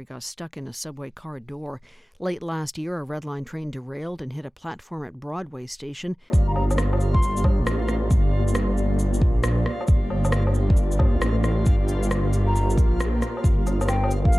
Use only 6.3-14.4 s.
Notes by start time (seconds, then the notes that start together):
Already playing: A#3 F4 G4 D5 F5
6.33 G1, kick, shaker
6.48 A#5
6.54 A#5, low woodblock
6.71 low woodblock, shaker
6.78 cross-stick, shaker
6.93 low woodblock
7.00 shaker
7.14 C6, kick
7.23 shaker
7.37 shaker
7.44 G2, kick, low woodblock
7.59 A1
7.67 cross-stick, shaker
7.88 cross-stick, shaker
8.11 G1 G4, kick, shaker
8.48 shaker
8.55 cross-stick, shaker
8.78 shaker
8.99 shaker
9.14 shaker
9.21 A#1, kick
9.44 cross-stick, shaker
9.66 cross-stick
9.81 low woodblock
9.88 G1, kick, shaker
10.10 low woodblock
10.25 low woodblock, shaker
10.32 cross-stick, shaker
10.47 low woodblock
10.55 shaker
10.70 kick
10.77 shaker
10.92 shaker
10.99 G2, kick, low woodblock
11.14 A1
11.22 cross-stick, shaker
11.44 cross-stick, shaker
11.66 G1 A#4 F5, kick, shaker
11.88 cabasa
12.03 shaker
12.11 cross-stick, shaker
12.33 cabasa, shaker
12.47 A#5
12.56 shaker
12.70 shaker
12.77 A#1, kick, cabasa
13.00 cross-stick, shaker
13.22 cross-stick, cabasa
13.37 low woodblock
13.44 G1, kick, shaker
13.67 cabasa, low woodblock
13.81 low woodblock, shaker
13.88 G5, cross-stick, shaker
14.04 low woodblock
14.11 cabasa, shaker
14.25 F5, kick
14.33 shaker